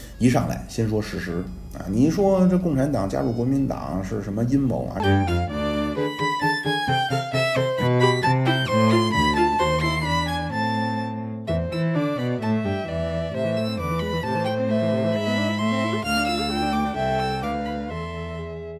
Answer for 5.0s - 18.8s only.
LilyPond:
<<
  \new Staff \with { instrumentName = "Violin" } { \time 2/4 \key a \minor \tempo 4 = 131 g'''8 f'''8 d'''4 | b''8 b'''8 a'''8 gis'''8 | g'''8 f'''8 e'''8 c'''8 | b''8 b'''8 a'''8 g'''8 |
c'''8 c''''8 b'''8 a'''8 | bis''8 bis'''8 b'''8 gis'''8 | a'''4 r4 | e''8 e'''8 d'''8 b''8 |
a''8 g''8 e''4 | e''8 e'''8 d'''8 b''8 | a''8 g''8 e''4 | b''4 c'''4 |
f'''8 e'''4 d'''8 | e''8 e'''8 d'''8 b''8 | c'''4 r4 | }
  \new Staff \with { instrumentName = "Violin" } { \time 2/4 \key a \minor g''8 f''8 d''4 | b'8 b''8 a''8 gis''8 | g''8 f''8 e''8 c''8 | b'8 b''8 a''8 g''8 |
c''8 c'''8 b''8 a''8 | bis'8 bis''8 b''8 gis''8 | a''4 r4 | c''4 d''4 |
e''4 d''4 | c''4 b'4 | c''2 | e''4 e''4 |
f''4 g''4 | g''4 f''4 | e''4. r8 | }
  \new Staff \with { instrumentName = "Viola" } { \time 2/4 \key a \minor g'8 f'8 d'4 | gis'8 gis'8 gis'8 gis'8 | a'8 a'8 a'8 a'8 | r8 g'16 r8. e'16 r16 |
r8 f'16 r8. f'16 r16 | fis'8 e'8 d'4 | c'4. r8 | e8 e'8 d'8 b8 |
a8 g8 e4 | c16 e16 a16 c'16 d16 e16 gis16 e16 | c16 e16 a16 c'16 a16 e16 c16 e16 | gis16 b16 d'16 e'16 a16 c'16 e'16 a'16 |
a16 d'16 f'16 a'16 f'16 d'16 a16 d'16 | a'4 b'4 | a'4 gis'8 r8 | }
  \new Staff \with { instrumentName = "Cello" } { \clef bass \time 2/4 \key a \minor g,8 f,8 d,4 | d8 d8 d8 d8 | c8 c8 c8 c8 | b,4 c4 |
a,4 d,4 | dis,4 e,4 | a,4. r8 | e,8 e8 d8 b,8 |
a,8 g,8 e,4 | a,4 e,4 | a,2 | gis,4 a,4 |
d,2 | c,4 d,4 | e,4. r8 | }
>>